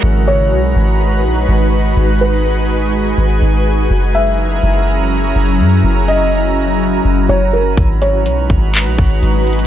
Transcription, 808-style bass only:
\new Staff \with { instrumentName = "808-style bass" } { \clef bass \time 4/4 \key gis \minor \tempo 4 = 124 gis,,4 b,,8 gis,,4 ais,,8 gis,,4 | gis,,2~ gis,,8 gis,,8 gis,,4 | fis,,4. fis,,4. fis,,8 fis,8 | fis,,2~ fis,,8 fis,,8 fis,,4 |
gis,,4 b,,8 gis,,8. ais,,16 gis,,8 gis,,4 | }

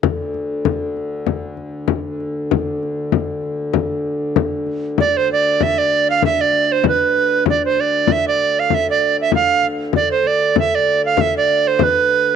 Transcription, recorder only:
\new Staff \with { instrumentName = "Recorder" } { \time 2/4 \key d \dorian \tempo 4 = 97 r2 | r2 | r2 | r2 |
d''16 c''16 d''8 e''16 d''8 f''16 | e''16 d''8 c''16 b'4 | d''16 c''16 d''8 e''16 d''8 f''16 | e''16 d''8 e''16 f''8 r8 |
d''16 c''16 d''8 e''16 d''8 f''16 | e''16 d''8 c''16 b'4 | }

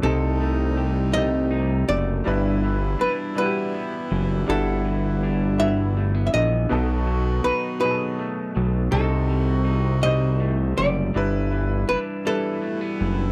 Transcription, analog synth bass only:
\new Staff \with { instrumentName = "Analog synth bass" } { \clef bass \time 6/8 \key g \major \tempo 4. = 54 c,2~ c,8 fis,,8 | g,,4 fis,,8 r4 fis,,8 | g,,2~ g,,8 bes,,8 | b,,4 b,,8 r4 b,,8 |
c,2~ c,8 fis,,8 | g,,4 fis,,8 r4 fis,,8 | }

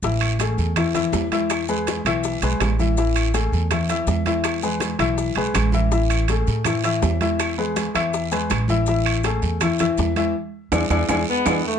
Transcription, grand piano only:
\new Staff \with { instrumentName = "Grand piano" } { \time 4/4 \key e \mixolydian \tempo 4 = 163 <e e' e''>4 <a gis' a'>4 <e e' e''>8 <e e' e''>4 <e e' e''>8~ | <e e' e''>8 <gis gis' b'>4 <e e' e''>4 <gis gis' b'>4 <e e' e''>8 | <e e' e''>4 <a gis' a'>4 <e e' e''>8 <e e' e''>4 <e e' e''>8~ | <e e' e''>8 <gis gis' b'>4 <e e' e''>4 <gis gis' b'>4 <e e' e''>8 |
<e e' e''>4 <a gis' a'>4 <e e' e''>8 <e e' e''>4 <e e' e''>8~ | <e e' e''>8 <gis gis' b'>4 <e e' e''>4 <gis gis' b'>4 <e e' e''>8 | <e e' e''>4 <a gis' a'>4 <e e' e''>8 <e e' e''>4 <e e' e''>8 | r4 <d' e' gis'>8 <d' e' gis'>8 <d' e' gis'>8 r8 <d' e' gis'>8 r8 | }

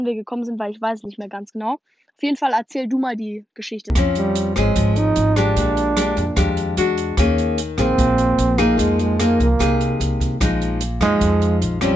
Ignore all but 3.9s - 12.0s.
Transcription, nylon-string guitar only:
\new Staff \with { instrumentName = "Nylon-string guitar" } { \time 4/4 \key bes \dorian \tempo 4 = 149 << { <c' des'>4. <c' des' aes'>2 <aes d' g'>8~ | <aes d' g'>4 <aes d' g'>8 r8 <aes d' g'>4 <gis d' fis'>4 | <bes des' aes'>4 r8 <bes aes'>2 <bes ees' aes'>8~ | <bes ees' aes'>4 <bes ees' aes'>8 r8 <bes ees' aes'>2 |
<f aes ees'>4 r8 <f aes ees'>2 <f c' des'>8 | } \\ { f2 f2 | bes,2 f,4 r4 | ees2 bes,2 | f2 c2 |
bes,2 f,2 | } >> }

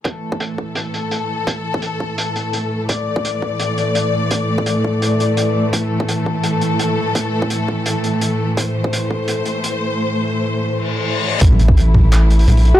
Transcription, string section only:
\new Staff \with { instrumentName = "String section" } { \time 4/4 \key a \minor \tempo 4 = 169 << { a'1~ | a'1 | d''1~ | d''1 |
a'1~ | a'1 | c''1~ | c''1 |
e'1 | } \\ { <a, e a>1~ | <a, e a>1~ | <a, e a>1~ | <a, e a>1~ |
<a, e a>1~ | <a, e a>1~ | <a, e a>1~ | <a, e a>1 |
<e a>1 | } >> }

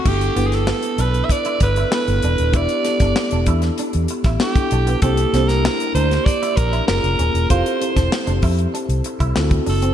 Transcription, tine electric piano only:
\new Staff \with { instrumentName = "Tine electric piano" } { \time 4/4 \key g \mixolydian \tempo 4 = 97 <b d' e' a'>8 <b d' e' b'>2 r8 <b d' e' a'>4 | <b d' e' g'>8 <b d' e' a'>2 r8 <b d' e' a'>4 | <bes d' e' g'>8 <bes d' e' g'>2 r8 <ais cis' eis' aes'>4 | <c' e' g' a'>8 <c' e' g' c''>2 r8 <c' e' f' fis' a'>4 | }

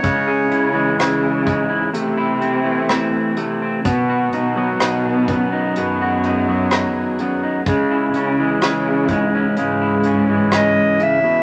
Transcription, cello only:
\new Staff \with { instrumentName = "Cello" } { \clef bass \time 4/4 \key cis \minor \tempo 4 = 63 cis8 cis8 cis4 c2 | b,8 b,8 b,4 fis,2 | cis8 cis8 cis4 gis,2 | }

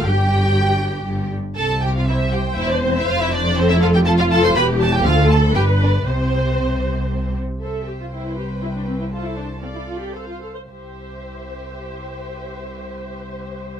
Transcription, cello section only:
\new Staff \with { instrumentName = "Cello section" } { \clef bass \time 3/4 \key c \major \tempo 4 = 118 g,2 g,8 r8 | c2 e,4 | f,2. | e,4 d,4 g,4 |
c2~ c8 r8 | c,2.~ | c,2~ c,8 r8 | c,2.~ |
c,2. | }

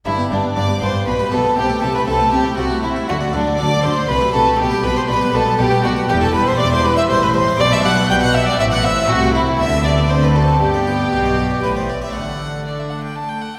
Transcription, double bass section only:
\new Staff \with { instrumentName = "Double bass section" } { \clef bass \time 3/4 \key g \major \tempo 4 = 119 g,,8 g,,8 g,,8 g,,8 b,,8 b,,8 | c,8 c,8 c,8 c,8 c,8 c,8 | d,8 d,8 d,8 d,8 c,8 c,8 | b,,8 b,,8 b,,8 b,,8 b,,8 b,,8 |
e,,4 e,,4 a,,4 | b,,4 b,,4 a,,4 | c,4 d,4 d,4 | g,,4 b,,4 a,,4 |
\key d \major r2. | }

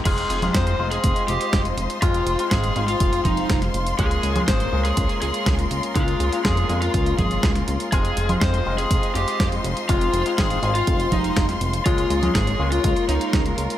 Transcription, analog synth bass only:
\new Staff \with { instrumentName = "Analog synth bass" } { \clef bass \time 4/4 \key f \minor \tempo 4 = 122 f,,8 f,,8 f,8 f,,8 f,,8 f,,8 f,,8 f,,8 | f,,8 f,,8 aes,,8 aes,,8 f,,8 f,,8 f,,8 f,,8 | des,8 des,8 aes,,8 des,8 des,8 des,8 des,8 des,8 | des,8 des,8 f,8 f,8 des,8 aes,,8 des,8 des,8 |
f,,8 f,,8 f,8 f,,8 f,,8 f,,8 f,,8 f,,8 | f,,8 f,,8 aes,,8 aes,,8 f,,8 f,,8 f,,8 f,,8 | des,8 des,8 aes,,8 des,8 des,8 des,8 des,8 des,8 | }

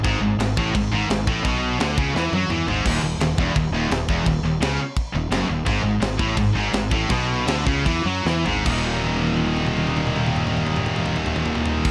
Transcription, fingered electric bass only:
\new Staff \with { instrumentName = "Fingered electric bass" } { \clef bass \time 4/4 \key ees \minor \tempo 4 = 171 gis,,8 gis,,8 gis,,8 a,,8 gis,,8 gis,,8 gis,,8 a,,8 | b,,4 d,8 cis,8 e,8 fis,8 e,8 gis,,8 | ees,,8 ees,,8 ees,,8 fes,,8 ees,,8 ees,,8 ees,,8 fes,,8 | ees,,8 ees,,8 des,8 r4 ees,,8 ges,,8 ees,,8 |
gis,,8 gis,,8 gis,,8 a,,8 gis,,8 gis,,8 gis,,8 a,,8 | b,,4 d,8 cis,8 e,8 fis,8 e,8 gis,,8 | ees,,1~ | ees,,1 | }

